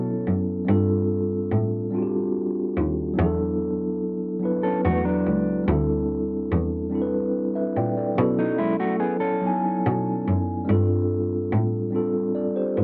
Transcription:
Already playing: B2 F#3 B3 C#4 E4 A4
0.27 F#2
0.65 G2 G3 C4 D4 F4
0.70 A4
1.51 A2
1.91 G3 C4 D4 F4
1.96 F#4
2.02 G4
2.77 D#2
3.14 F#3 B3 D4
3.18 E2 E4 G#4
3.26 A4
4.39 F#3 B3 D4
4.44 E4 B4
4.63 C#4 A4
4.85 E2 A3 F#4
5.05 F#3 D4
5.26 C#2
5.64 D2 G3 C4 D4
5.69 E4 A4
6.51 E2
6.90 G3 C4 D4
6.94 E4 A4
7.02 B4
7.55 B4 E5
7.76 A#2 D5 G5
7.97 A4 D5
8.15 B2 F#3 B3 C#4 E4
8.20 A4
8.39 F#3 D#4
8.58 G#3 E4
8.80 A3 F#4
9.00 B3 G#4
9.20 C#4 A4
9.41 F#3 B3 C#4
9.45 D#4 G#5
9.52 E4
9.86 B2
10.27 F#2
10.65 G2 G3 C4 D4 F4
10.71 A4
11.52 A2
11.90 G3 C4 D4
11.95 F4 A4
12.35 A4 D5
12.56 G4 C5
12.77 G#2 F4 B4

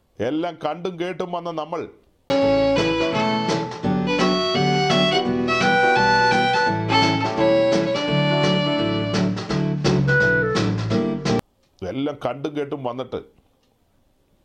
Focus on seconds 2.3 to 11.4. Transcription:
2.30 C#4 C#5
2.41 A1 C#3 E3 A3 C#4 A4, brush sweep
2.75 C#3 E3 A3 C#4 E4 A4 B4, snare, hi-hat pedal
3.00 E3 A3 C#4 E4, snare
3.12 E1 C#3 E3 A3 C#4 A4, brush sweep
3.48 C#3 E3 A3 C#4 A4, snare, hi-hat pedal
3.71 snare
3.83 G1 D3 F#3 B3 D4 G4, brush sweep
4.07 D4 B4
4.18 D3 F#3 B3 D4 F#4 G4 E5, snare, hi-hat pedal
4.53 D2 D3 F#3 B3 D4 G4 F#5, brush sweep
4.90 D3 F#3 B3 D4 F#4 G4 E5, snare, hi-hat pedal
5.12 G3 B3 E4 F#4 G4 F#5
5.25 E1 E3 G3 B3 F#4, brush sweep
5.48 F#4 E5
5.60 E3 G3 B3 F#4 B4 G5, snare, hi-hat pedal
5.83 G3 B3 E4 F#4
5.95 B1 E3 G3 B3 F#4 B4 A5, brush sweep
6.31 E3 G3 B3 F#4 B4 G5, snare, hi-hat pedal
6.53 B4 A5, snare
6.66 A1 E3 G3 C#4 E4 A4, brush sweep
6.89 A3 C#4 E4 G4 A4
7.01 E3 G3 C#4 E4 A4, snare, hi-hat pedal
7.24 A3 C#4 E4 G4, snare
7.36 E1 E3 G3 C#4 E4 A4 C#5, brush sweep
7.71 E3 G3 C#4 E4 A4, snare, hi-hat pedal
7.86 E4 C#5
7.94 D4 D5, snare
8.07 D2 D3 F#3 A3 E4 F#4, brush sweep
8.30 A3 D4 E4 F#4
8.42 D3 F#3 A3 E4 F#4, snare, hi-hat pedal
8.66 A3 D4 E4 A4
8.78 A1 D3 F#3 A3 E4 F#4, brush sweep
9.13 D3 F#3 A3 E4 F#4, snare, hi-hat pedal
9.36 snare
9.49 D2 D3 F#3 A3 E4 F#4, brush sweep, snare
9.84 C#2 D3 F#3 A3 E4 F#4, snare, hi-hat pedal
10.07 B4, snare
10.20 B1 D3 F#3 A3 E4 F#4, brush sweep, snare
10.43 A4
10.55 A1 D3 F#3 A3 E4 F#4, snare, hi-hat pedal
10.78 snare
10.90 G1 D3 G3 A#3 E4 G4, brush sweep, snare
11.25 A#1 D3 G3 A#3 E4 G4, snare, hi-hat pedal

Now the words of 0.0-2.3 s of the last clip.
എല്ലാം കണ്ടും കേട്ടും വന്ന നമ്മൾ.